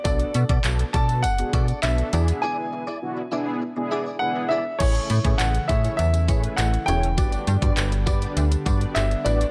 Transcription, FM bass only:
\new Staff \with { instrumentName = "FM bass" } { \clef bass \time 4/4 \key a \major \tempo 4 = 101 b,,8 b,16 b,16 b,,8 b,8 fis,,8 b,8 b,,8 e,8 | r1 | a,,8 a,16 a,16 a,,8 a,8 e,8 a,8 a,,8 e,,8 | g,,8 g,16 g,16 g,,8 g,8 d,8 g,8 g,,8 a,,8 | }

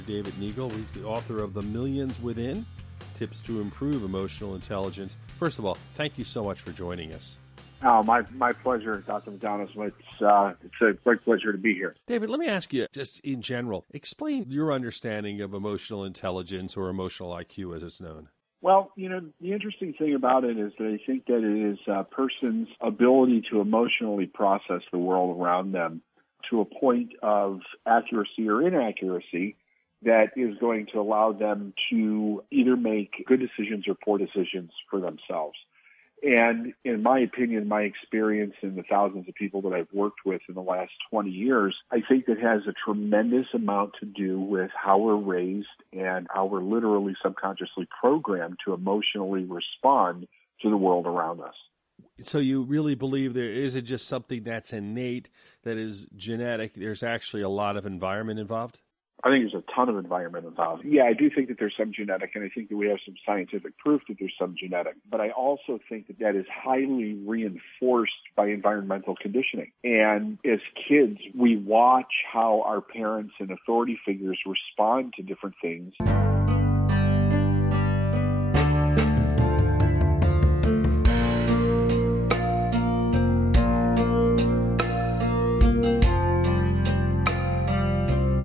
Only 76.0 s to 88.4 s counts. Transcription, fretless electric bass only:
\new Staff \with { instrumentName = "Fretless electric bass" } { \clef bass \time 6/8 \key d \dorian \tempo 4. = 48 g,,2. | d,2. | \key bes \lydian bes,,2~ bes,,8 f,,8 | bes,,2~ bes,,8 c,8 |
f,,2~ f,,8 c,8 | }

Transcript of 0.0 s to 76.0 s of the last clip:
David Neagle. He's the author of The Millions Within Tips to Improve Emotional Intelligence. First of all, thank you so much for joining us. Oh, my, my pleasure, Dr. McDonald. It's, uh, it's a great pleasure to be here. David, let me ask you, just in general, explain your understanding of emotional intelligence or emotional IQ as it's known. Well, you know, the interesting thing about it is that I think that it is a person's ability to emotionally process the world around them to a point of accuracy or inaccuracy that is going to allow them to either make good decisions or poor decisions for themselves. And in my opinion, my experience and the thousands of people that I've worked with in the last 20 years, I think it has a tremendous amount to do with how we're raised and how we're literally subconsciously programmed to emotionally respond to the world around us. So you really believe there is it just something that's innate, that is genetic? There's actually a lot of environment involved? I think there's a ton of environment involved. Yeah, I do think that there's some genetic, and I think that we have some scientific proof that there's some genetic. But I also think that that is highly reinforced by environmental conditioning. And as kids, we watch how our parents and authority figures respond to different things